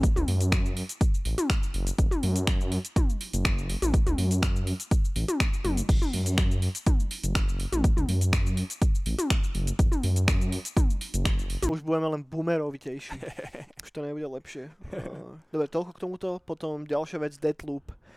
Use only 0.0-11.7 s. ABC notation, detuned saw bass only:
X:1
M:4/4
L:1/16
Q:1/4=123
K:F#m
V:1 name="Detuned saw bass" clef=bass
z C,, F,,4- F,, z3 A,,, z3 F,,, z | F,,, z F,,4- F,, z4 F,,,4 A,,, | z C,, F,,4- F,, z3 A,,, z3 F,,, z | F,,, z F,,4- F,, z4 F,,,4 A,,, |
z C,, F,,4- F,, z3 A,,, z3 F,,, z | F,,, z F,,4- F,, z4 F,,,4 A,,, |]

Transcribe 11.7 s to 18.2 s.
už budeme len boomerovitejší. už to nebude lepšie. Uh, dobre, toľko k tomuto. Potom ďalšia vec, Deathloop.